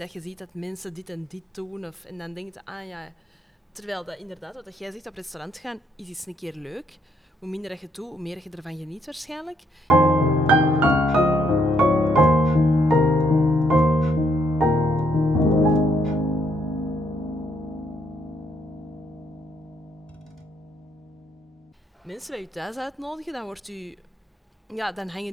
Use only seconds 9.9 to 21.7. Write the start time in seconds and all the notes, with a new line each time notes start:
Already playing: F2
9.90 D#3 C5 G#5 C6
10.21 C3
10.49 D#3 G5 G6
10.82 C#2 F5 C#6 F6
11.14 F3 D#5 D#6
11.49 G#2
11.79 F3 C#5 C#6
12.16 D#2 C5 G#5 C6
12.55 D#3
12.91 C3 A#4 A#5
13.31 D#3
13.70 D#2 C5 C6
14.17 D#3
14.61 A#2 A#4 G5 A#5
15.14 D#3
15.34 G#1
15.40 D#2
15.45 G#3
15.51 C4
15.56 D#4
15.62 G#4 G#5